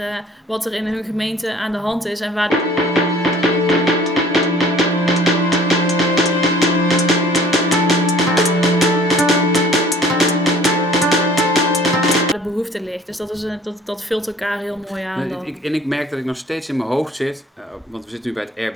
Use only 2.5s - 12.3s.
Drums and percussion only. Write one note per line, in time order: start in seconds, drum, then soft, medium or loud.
2.52 snare medium
2.60 closed hi-hat medium
2.78 snare medium
2.97 snare medium
2.97 closed hi-hat medium
3.26 snare soft
3.33 closed hi-hat medium
3.44 snare medium
3.70 snare soft
3.70 closed hi-hat medium
3.73 snare soft
3.76 snare soft
3.88 snare medium
4.06 closed hi-hat medium
4.17 snare soft
4.35 snare medium
4.43 closed hi-hat medium
4.61 snare soft
4.79 snare medium
4.79 closed hi-hat medium
5.09 snare soft
5.16 closed hi-hat medium
5.27 snare medium
5.53 snare soft
5.53 closed hi-hat medium
5.71 snare medium
5.89 closed hi-hat medium
6.00 snare soft
6.18 snare medium
6.26 closed hi-hat medium
6.44 snare soft
6.62 snare medium
6.62 closed hi-hat medium
6.91 snare soft
6.99 closed hi-hat medium
7.09 snare medium
7.35 snare soft
7.35 closed hi-hat medium
7.54 snare medium
7.54 closed hi-hat soft
7.72 snare soft
7.72 closed hi-hat medium
7.90 snare medium
8.09 closed hi-hat medium
8.19 snare soft
8.38 snare medium
8.45 closed hi-hat medium
8.64 snare soft
8.82 snare medium
8.82 closed hi-hat medium
9.11 snare soft
9.19 closed hi-hat medium
9.29 snare medium
9.55 snare soft
9.55 closed hi-hat medium
9.74 snare medium
9.92 closed hi-hat medium
10.03 snare soft
10.21 snare medium
10.29 closed hi-hat medium
10.47 snare soft
10.65 snare medium
10.65 closed hi-hat medium
10.94 snare medium
11.02 closed hi-hat medium
11.12 snare medium
11.38 snare medium
11.38 closed hi-hat medium
11.57 snare medium
11.75 closed hi-hat medium
11.86 snare medium
12.04 snare soft
12.09 snare soft
12.09 closed hi-hat medium
12.15 snare medium